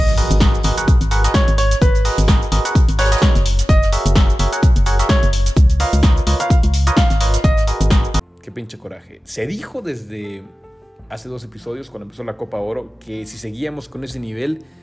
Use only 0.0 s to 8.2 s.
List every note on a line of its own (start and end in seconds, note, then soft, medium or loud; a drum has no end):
0.00 0.22 G#1 loud
0.00 0.11 D#5 medium
0.00 impact medium
0.08 snare soft
0.08 shaker soft
0.17 0.38 F#4 medium
0.17 0.38 G#4 medium
0.17 0.38 A#4 medium
0.17 0.38 B4 medium
0.17 0.38 D#5 medium
0.17 closed hi-hat medium
0.17 open hi-hat loud
0.31 0.58 G#1 loud
0.31 closed hi-hat medium
0.31 shaker medium
0.40 0.58 F#4 medium
0.40 0.58 G#4 medium
0.40 0.58 A#4 medium
0.40 0.58 B4 medium
0.40 0.58 D#5 medium
0.40 kick loud
0.40 snare loud
0.40 closed hi-hat medium
0.40 shaker medium
0.55 shaker soft
0.63 0.72 G#1 medium
0.63 0.76 F#4 medium
0.63 0.76 G#4 medium
0.63 0.76 A#4 medium
0.63 0.76 B4 medium
0.63 0.76 D#5 medium
0.63 closed hi-hat medium
0.63 open hi-hat loud
0.77 0.93 F#4 medium
0.77 0.93 G#4 medium
0.77 0.92 A#4 medium
0.77 0.93 B4 medium
0.77 0.92 F#5 medium
0.77 closed hi-hat medium
0.77 shaker medium
0.88 kick loud
0.88 closed hi-hat medium
0.88 shaker medium
1.01 1.28 G#1 loud
1.01 closed hi-hat soft
1.01 closed hi-hat medium
1.01 shaker soft
1.11 1.22 F#4 medium
1.11 1.22 G#4 medium
1.11 1.22 A#4 medium
1.11 1.22 B4 medium
1.11 1.22 F#5 loud
1.11 closed hi-hat medium
1.11 open hi-hat loud
1.24 1.50 F#4 medium
1.24 1.50 G#4 medium
1.24 1.50 A#4 medium
1.24 1.50 B4 medium
1.24 1.50 D#5 medium
1.24 snare soft
1.24 closed hi-hat medium
1.24 shaker medium
1.34 1.52 C#5 medium
1.34 kick loud
1.34 snare loud
1.34 closed hi-hat medium
1.34 shaker medium
1.48 1.75 G#1 loud
1.48 closed hi-hat medium
1.48 shaker soft
1.58 1.76 C#5 medium
1.58 closed hi-hat medium
1.58 open hi-hat loud
1.71 snare soft
1.71 closed hi-hat medium
1.71 shaker medium
1.82 2.10 G#1 loud
1.82 2.18 B4 medium
1.82 kick loud
1.82 closed hi-hat medium
1.82 shaker medium
1.95 closed hi-hat soft
1.95 shaker soft
2.05 2.25 F#4 medium
2.05 2.25 G#4 medium
2.05 2.25 A#4 medium
2.05 2.25 B4 medium
2.05 2.25 D#5 medium
2.05 open hi-hat loud
2.05 open hi-hat medium
2.18 2.45 G#1 loud
2.18 closed hi-hat medium
2.18 shaker medium
2.28 2.45 F#4 medium
2.28 2.45 G#4 medium
2.28 2.45 A#4 medium
2.28 2.45 B4 medium
2.28 2.45 D#5 medium
2.28 kick loud
2.28 snare loud
2.28 closed hi-hat medium
2.28 shaker medium
2.42 shaker soft
2.52 2.60 G#1 medium
2.52 2.63 F#4 medium
2.52 2.63 G#4 medium
2.52 2.63 A#4 medium
2.52 2.63 B4 medium
2.52 2.63 D#5 medium
2.52 snare soft
2.52 closed hi-hat medium
2.52 open hi-hat loud
2.65 2.80 F#4 medium
2.65 2.80 G#4 medium
2.65 2.80 A#4 medium
2.65 2.80 B4 medium
2.65 2.80 F#5 medium
2.65 closed hi-hat medium
2.65 shaker medium
2.75 kick loud
2.75 closed hi-hat medium
2.75 shaker medium
2.89 3.16 G#1 loud
2.89 closed hi-hat medium
2.89 shaker soft
2.99 3.10 F#4 medium
2.99 3.10 G#4 medium
2.99 3.10 A#4 medium
2.99 3.10 B4 medium
2.99 3.46 C#5 medium
2.99 3.10 F#5 loud
2.99 snare medium
2.99 closed hi-hat medium
2.99 open hi-hat loud
3.05 snare medium
3.05 closed hi-hat medium
3.11 3.37 F#4 medium
3.11 3.37 G#4 medium
3.11 3.37 A#4 medium
3.11 3.37 B4 medium
3.11 3.37 D#5 medium
3.11 snare medium
3.11 closed hi-hat medium
3.11 shaker medium
3.17 snare medium
3.17 closed hi-hat medium
3.22 kick loud
3.22 snare loud
3.22 closed hi-hat medium
3.22 shaker medium
3.35 3.63 F#1 loud
3.35 snare soft
3.35 closed hi-hat medium
3.35 shaker soft
3.46 closed hi-hat medium
3.46 open hi-hat loud
3.59 snare soft
3.59 closed hi-hat medium
3.59 shaker medium
3.69 3.97 F#1 loud
3.69 3.86 D#5 medium
3.69 kick loud
3.69 closed hi-hat loud
3.69 shaker medium
3.83 snare soft
3.83 shaker soft
3.92 4.13 F#4 medium
3.92 4.13 G#4 medium
3.92 4.13 A#4 medium
3.92 4.13 C#5 medium
3.92 4.13 E5 medium
3.92 closed hi-hat medium
3.92 open hi-hat loud
4.06 4.33 F#1 loud
4.06 closed hi-hat medium
4.06 shaker medium
4.15 4.33 F#4 medium
4.15 4.33 G#4 medium
4.15 4.33 A#4 medium
4.15 4.33 C#5 medium
4.15 4.33 E5 medium
4.15 kick loud
4.15 snare loud
4.15 closed hi-hat medium
4.15 shaker medium
4.30 shaker soft
4.39 4.47 F#1 medium
4.39 4.51 F#4 medium
4.39 4.51 G#4 medium
4.39 4.51 A#4 medium
4.39 4.51 C#5 medium
4.39 4.51 E5 medium
4.39 closed hi-hat medium
4.39 open hi-hat loud
4.53 4.68 F#4 medium
4.53 4.68 G#4 medium
4.53 4.68 A#4 medium
4.53 4.68 C#5 medium
4.53 4.68 F#5 medium
4.53 closed hi-hat medium
4.53 shaker medium
4.62 kick loud
4.62 closed hi-hat medium
4.62 shaker medium
4.76 5.03 F#1 loud
4.76 closed hi-hat soft
4.76 closed hi-hat medium
4.76 shaker soft
4.86 4.97 F#4 medium
4.86 4.97 G#4 medium
4.86 4.97 A#4 medium
4.86 4.97 C#5 medium
4.86 4.97 F#5 loud
4.86 closed hi-hat medium
4.86 open hi-hat loud
4.99 5.25 F#4 medium
4.99 5.25 G#4 medium
4.99 5.25 A#4 medium
4.99 5.25 C#5 medium
4.99 5.25 E5 medium
4.99 snare soft
4.99 closed hi-hat medium
4.99 shaker medium
5.09 5.27 C#5 medium
5.09 kick loud
5.09 snare loud
5.09 closed hi-hat loud
5.09 shaker medium
5.23 5.50 F#1 loud
5.23 closed hi-hat soft
5.23 shaker soft
5.33 closed hi-hat medium
5.33 open hi-hat loud
5.46 snare soft
5.46 closed hi-hat medium
5.46 shaker medium
5.56 5.85 C#2 loud
5.56 kick loud
5.56 closed hi-hat medium
5.56 shaker medium
5.70 closed hi-hat soft
5.70 shaker soft
5.80 6.00 F4 medium
5.80 6.00 A#4 medium
5.80 6.00 B4 medium
5.80 6.00 C#5 medium
5.80 6.00 D#5 medium
5.80 5.97 F5 medium
5.80 open hi-hat medium
5.80 open hi-hat loud
5.93 6.20 C#2 loud
5.93 closed hi-hat medium
5.93 shaker medium
6.03 6.20 F4 medium
6.03 6.20 A#4 medium
6.03 6.20 B4 medium
6.03 6.20 C#5 medium
6.03 6.20 D#5 medium
6.03 kick loud
6.03 snare loud
6.03 closed hi-hat medium
6.03 shaker medium
6.17 shaker soft
6.27 6.35 C#2 medium
6.27 6.38 F4 medium
6.27 6.38 A#4 medium
6.27 6.38 B4 medium
6.27 6.38 C#5 medium
6.27 6.38 D#5 medium
6.27 snare soft
6.27 closed hi-hat medium
6.27 open hi-hat loud
6.40 6.55 F4 medium
6.40 6.55 A#4 medium
6.40 6.55 B4 medium
6.40 6.55 C#5 medium
6.40 6.56 F5 medium
6.40 6.55 F5 medium
6.40 closed hi-hat medium
6.40 shaker medium
6.50 kick loud
6.50 closed hi-hat medium
6.50 shaker medium
6.63 6.91 C#2 loud
6.63 closed hi-hat medium
6.63 shaker soft
6.74 closed hi-hat medium
6.74 open hi-hat loud
6.87 7.02 F4 medium
6.87 7.02 A#4 medium
6.87 7.02 B4 medium
6.87 7.02 C#5 medium
6.87 7.02 D#5 loud
6.87 closed hi-hat medium
6.87 shaker medium
6.97 7.49 F5 medium
6.97 kick loud
6.97 snare loud
6.97 closed hi-hat loud
6.97 shaker medium
7.10 7.38 G#1 medium
7.10 snare soft
7.10 closed hi-hat medium
7.10 shaker soft
7.20 7.37 F4 medium
7.20 7.37 A#4 medium
7.20 7.37 B4 medium
7.20 7.37 C#5 medium
7.20 7.37 D#5 medium
7.20 closed hi-hat medium
7.20 open hi-hat loud
7.34 snare soft
7.34 closed hi-hat medium
7.34 shaker medium
7.44 7.72 G#1 loud
7.44 7.61 D#5 medium
7.44 kick loud
7.44 closed hi-hat medium
7.44 shaker medium
7.57 snare soft
7.57 shaker soft
7.67 7.88 F#4 medium
7.67 7.88 G#4 medium
7.67 7.88 A#4 medium
7.67 7.88 B4 medium
7.67 7.88 D#5 medium
7.67 closed hi-hat medium
7.67 open hi-hat loud
7.81 8.08 G#1 loud
7.81 closed hi-hat medium
7.81 shaker medium
7.90 8.08 F#4 medium
7.90 8.08 G#4 medium
7.90 8.08 A#4 medium
7.90 8.08 B4 medium
7.90 8.08 D#5 medium
7.90 kick loud
7.90 snare loud
7.90 closed hi-hat medium
7.90 shaker medium
8.05 shaker soft
8.14 8.20 G#1 medium
8.14 8.20 F#4 medium
8.14 8.20 G#4 medium
8.14 8.20 A#4 medium
8.14 8.20 B4 medium
8.14 8.20 D#5 medium
8.14 closed hi-hat medium
8.14 open hi-hat loud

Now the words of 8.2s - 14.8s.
Qué pinche coraje. Se dijo desde hace dos episodios, cuando empezó la Copa Oro, que si seguíamos con ese nivel